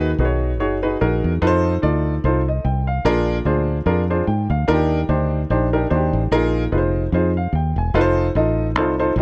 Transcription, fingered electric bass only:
Already playing: D#2
0.18 B1
0.60 F#1
1.01 A#1
1.24 E2
1.42 F2
1.83 D2
2.24 C2
2.65 C2
3.05 A#1
3.45 D2
3.86 F2
4.27 G#2
4.50 D2
4.68 D#2
5.09 D2
5.50 A#1
5.91 D#2
6.13 A1
6.31 A#1
6.72 F1
7.12 F2
7.53 D#2
7.76 E1
7.94 F1
8.35 A1
8.75 C2
9.16 A#1

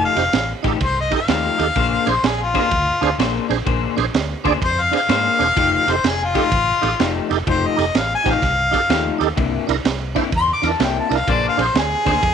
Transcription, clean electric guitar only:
Already playing: F3 A3 D#4 G4
0.17 muted clean electric guitar stroke
0.33 muted clean electric guitar stroke
0.64 F3 A3 D#4 G4
0.81 muted clean electric guitar stroke
1.12 muted clean electric guitar stroke
1.28 F3 A3 D#4 G4
1.59 muted clean electric guitar stroke
1.76 A#3 D4 G#4 C5
2.07 muted clean electric guitar stroke
2.24 muted clean electric guitar stroke
2.55 A#3 D4 G#4 C5
2.71 muted clean electric guitar stroke
3.02 muted clean electric guitar stroke
3.19 A#3 D4 G#4 C5
3.49 muted clean electric guitar stroke
3.66 A#3 D4 G#4 C5
3.97 muted clean electric guitar stroke
4.14 muted clean electric guitar stroke
4.45 A#3 D4 G#4 C5
4.61 muted clean electric guitar stroke
4.92 muted clean electric guitar stroke
5.09 A#3 D4 G#4 C5
5.40 muted clean electric guitar stroke
5.56 F3 A3 D#4 G4
5.88 muted clean electric guitar stroke
6.04 muted clean electric guitar stroke
6.35 F3 A3 D#4 G4
6.52 muted clean electric guitar stroke
6.83 muted clean electric guitar stroke
6.99 F3 A3 D#4 G4
7.31 muted clean electric guitar stroke
7.47 F3 A3 D#4 G4
7.78 muted clean electric guitar stroke
7.95 muted clean electric guitar stroke
8.26 F3 A3 D#4 G4
8.42 muted clean electric guitar stroke
8.73 muted clean electric guitar stroke
8.89 F3 A3 D#4 G4
9.20 muted clean electric guitar stroke
9.36 C3 A#3 D4 E4
9.68 muted clean electric guitar stroke
9.85 muted clean electric guitar stroke
10.16 C3 A#3 D4 E4
10.32 muted clean electric guitar stroke
10.63 muted clean electric guitar stroke
10.80 C3 A#3 D4 E4
11.11 muted clean electric guitar stroke
11.28 A#3 D4 G#4 C5
11.59 muted clean electric guitar stroke
11.76 muted clean electric guitar stroke
12.07 A#3 D4 G#4 C5
12.23 muted clean electric guitar stroke

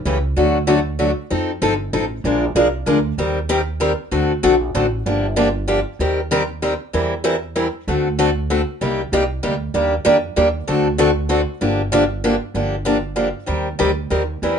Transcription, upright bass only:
0.06 C#2
0.37 D2
1.31 F2
1.62 G1
1.93 A1
2.24 A#1
2.55 C2
2.86 D2
3.18 D#2
4.12 D2
4.43 A#1
4.75 A1
5.06 G1
5.99 D#2
6.94 E2
7.88 D2
8.81 C2
9.12 C2
9.44 D2
9.74 D#2
10.05 F2
10.37 D#2
10.69 D2
11.61 G1
12.54 G1
13.48 D#2
13.80 D2
14.11 D#2
14.42 E2

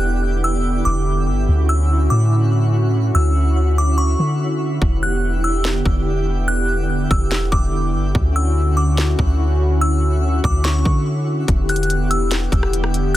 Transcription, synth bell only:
Already playing: F#6
0.44 E6
0.85 D6
1.69 E6
2.10 D6
3.15 E6
3.78 D6
3.98 C#6
5.03 F#6
5.44 E6
6.48 F#6
7.11 E6
7.52 D6
8.36 E6
8.77 D6
9.81 E6
10.45 D6
10.64 C#6
11.69 F#6
12.11 E6

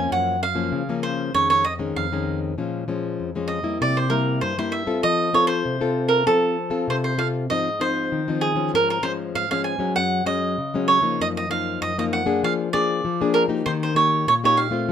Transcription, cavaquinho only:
Already playing: G#5
0.12 F#5
0.43 F5
1.03 C5
1.34 C#5
1.50 C#5
1.65 D#5
1.96 F5
3.48 D#5
3.82 D5
3.97 C5
4.10 A#4
4.41 C5
4.59 C5
4.72 E5
5.03 D#5
5.34 C#5
5.47 C5
6.08 A#4
6.27 A4
6.90 C5
7.04 C5
7.19 F5
7.50 D#5
7.81 C5
8.41 G#4
8.75 A#4
8.90 A#4
9.03 C5
9.35 F5
9.51 F5
9.64 G#5
9.96 F#5
10.26 D#5
10.88 C#5
11.21 D#5
11.37 D#5
11.51 F5
11.82 D#5
11.99 D#5
12.13 F#5
12.44 F5
12.73 D5
13.34 A#4
13.66 C5
13.83 C5
13.96 C#5
14.28 C#5
14.45 C#5
14.57 F5

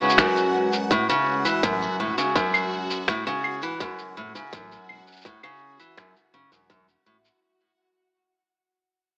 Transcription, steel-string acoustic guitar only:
0.00 C#3
0.18 F#2
0.92 A2
1.09 C#3
1.45 E3
1.64 F#2
2.00 A2
2.18 C#3
2.36 F#2
3.08 A2
3.27 C#3
3.63 E3
3.81 F#2
4.17 A2
4.35 C#3
4.53 F#2
5.26 A2
5.44 C#3
5.79 E3
5.98 F#2
6.34 C#3
6.52 F#2
6.70 F#2
7.06 A2

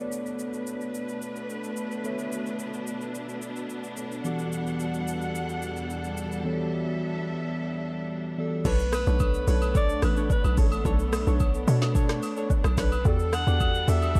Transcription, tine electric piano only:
Already playing: B3 A4 C#5 D5
2.04 B3 A4 C#5 E5
3.97 B3 A4 C#5 D5
4.24 E3 B3 F#4 G4 A4 D5
6.44 E3 B3 F#4 G4 A4 C#5
6.53 D5
8.38 E3 B3 F#4 G4 A4 D5

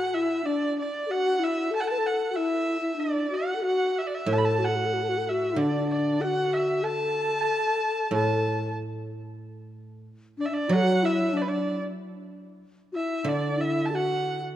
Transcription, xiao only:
Already playing: F#4
0.14 E4
0.45 D4
1.06 F#4 A4
1.39 E4
1.71 A4
1.84 A4
1.92 B4
1.98 A4
2.32 F#4
2.37 E4
2.81 E4
2.96 D4
3.30 F#4
3.56 A4
3.62 F#4
4.28 A4
4.59 F#4
4.69 A4
4.76 F#4
4.86 A4
4.94 F#4
5.03 A4
5.09 F#4
5.18 A4
5.26 A4
5.31 F#4
5.57 D4
6.21 F#4 A4
6.83 A4
8.12 A4
10.38 D4
10.50 D4
10.69 F#4
10.75 A4
10.83 F#4
11.03 E4
11.33 D4
11.47 D4
12.92 E4 F#4
13.24 D4
13.58 E4
13.91 F#4 A4

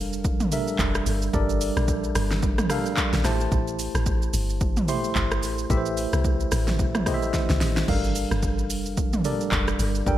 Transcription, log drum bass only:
Already playing: F1
0.79 F1
1.06 G1
1.34 G1
1.77 A#1
2.15 G1
3.13 A#1
3.25 A1
3.52 A1
3.95 A1
4.34 G1
5.16 G1
5.43 A1
5.70 A1
6.13 C2
6.52 A1
7.50 C2
7.61 A1
7.88 G1
8.31 G1
8.70 F1
9.52 F1
9.79 G1
10.07 G1

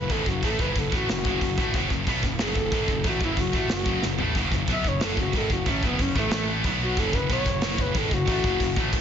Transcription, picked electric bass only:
0.10 G#1
0.27 F#1
0.43 A1
0.59 F#1
0.76 F#1
0.93 A1
1.11 F#1
1.25 F#1
1.41 F#1
1.58 A1
1.74 F#1
1.90 F#1
2.07 B1
2.24 F#1
2.40 F#1
2.56 F#1
2.72 G#1
2.88 F#1
3.05 A1
3.21 F#1
3.37 F#1
3.54 A1
3.71 F#1
3.86 F#1
4.05 F#1
4.21 A1
4.36 F#1
4.52 F#1
4.68 B1
4.85 F#1
5.03 F#1
5.17 F#1
5.34 G#1
5.50 F#1
5.66 A1
5.83 F#1
5.99 F#1
6.16 A1
6.32 A1
6.65 B1
6.97 F#1
7.14 F#1
7.30 B1
7.46 F#1
7.63 F#1
7.79 F#1
7.95 G#1
8.11 F#1
8.27 A1
8.44 F#1
8.60 F#1
8.77 A1

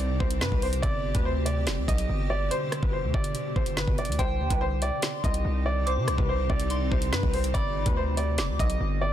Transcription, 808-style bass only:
Already playing: C2
0.20 C2
0.41 G2
0.52 C2
0.83 G1
1.15 D2
1.67 F1
1.78 D2
1.88 B1
2.09 G1
2.83 G1
3.04 D2
3.14 G1
3.56 G1
3.88 G1
4.09 D2
4.19 C2
4.40 D#2
4.50 C2
5.24 C2
5.45 C2
5.97 C3
6.08 C2
6.18 C2
6.50 C2
6.92 C2
7.13 G2
7.23 C2
7.55 G1
7.86 D2
8.38 F1
8.49 D2
8.59 B1
8.80 G1

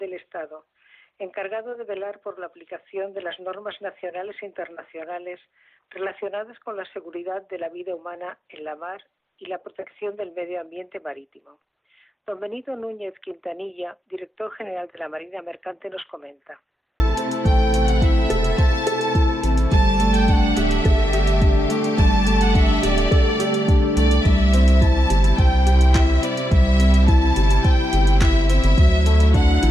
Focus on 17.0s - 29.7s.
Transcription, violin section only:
Already playing: A5
17.46 G5
17.88 F#5
18.02 E5
18.59 A5
19.73 A5
20.15 G5
20.29 F#5
20.58 E5
21.98 A5
22.41 F#5
22.55 E5
22.84 D5
23.97 D5
24.25 E5
24.82 A5
25.39 G5
25.96 E5
26.24 D5
26.52 E5
27.09 A5
27.65 G5
28.21 E5
28.49 E5
29.34 F#5

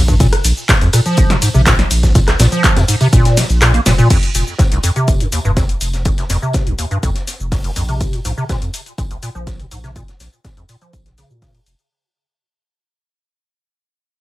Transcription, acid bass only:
0.08 G2
0.20 A#2
0.69 A#2
0.81 A#1
0.93 A#2
1.06 F3
1.30 A#2
1.42 G#2
1.54 C3
1.66 A#2
2.15 A#2
2.28 A#1
2.39 A#2
2.52 F3
2.76 A#2
2.88 G#2
3.01 C3
3.13 A#2
3.37 C3
3.62 A#2
3.74 A#3
3.86 A#2
3.98 A#2
4.10 F2
4.59 F2
4.72 F1
4.83 F2
4.96 C3
5.20 F2
5.32 D#2
5.45 G2
5.57 F2
6.05 F2
6.18 F1
6.30 F2
6.42 C3
6.67 F2
6.79 D#2
6.91 G2
7.03 F2
7.52 F2
7.64 F1
7.76 F2
7.89 C3
8.13 A#2
8.25 G#2
8.37 C3
8.49 A#2
8.98 A#2
9.11 A#1
9.23 A#2
9.35 F3
9.60 A#2
9.71 G#2
9.84 C3
9.96 A#2
10.45 A#2
10.57 A#1
10.69 A#2
10.82 F3
11.06 A#2
11.18 C#3
11.30 A#2
11.42 C#3

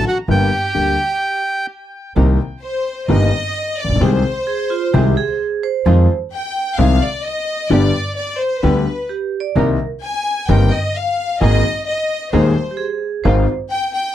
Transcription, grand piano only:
0.28 G1 G2 D3 G3 A#3 G4
0.75 D2 D3 G3 A#3 G4
2.16 C2 C3 D#3 A#3 C4 G4
3.09 G1 G2 D#3 A#3 C4 G4
3.84 A1
3.90 A#1
3.96 B1
4.01 C2 C3 D#3 G#3 C4 G4
4.94 C2 C3 D#3 G#3 C4 G4
5.86 F2 D#3 F3 G#3 C4 F4
6.78 C2 C3 D#3 G#3 C4 F4
7.70 G1 G2 D3 G3 B3 G4
8.63 D2 D3 G3 B3 G4
9.56 C2 C3 D#3 A#3 C4 G4
10.49 G1 G2 D#3 A#3 C4 G4
11.41 G#1 G#2 D#3 G#3 A#3 G#4
12.33 D#1 D#2 D#3 G#3 A#3 G#4
13.25 G#1 G#2 D#3 G#3 C4 F4

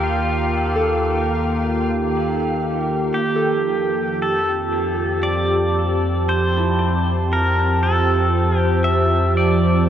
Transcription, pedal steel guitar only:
0.04 F4
3.14 G4
4.22 A4
5.23 D5
6.29 C5
7.33 A#4
7.83 A4
8.59 G4
8.84 E5
9.37 D5

